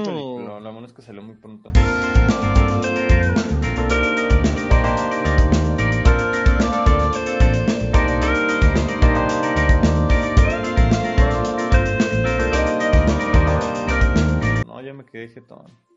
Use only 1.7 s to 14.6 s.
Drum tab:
CC |x---------------|----------------|----------------|----------------|
HH |-xxx-xxxxxxx-xxx|xxxx-xxxxxxx-xxx|xxxx-xxxxxxx-xxx|xxxx-xxxxxxx-xox|
SD |----o--o----o-o-|----o--o----o---|----o--o----o-o-|---oo-------o-o-|
BD |o--o--o---o-----|---o--o----o----|o--o--o---o---o-|---o--o----o--o-|

CC |----------------|----------------|
HH |xxxx-xxxxxxx-xxx|xxxx-xxxxxxx-xxx|
SD |----o--o----o-o-|---oo--o----o-o-|
BD |o--o--o---o-----|---o--o----o----|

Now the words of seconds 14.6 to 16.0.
No, yo me quedé jetón.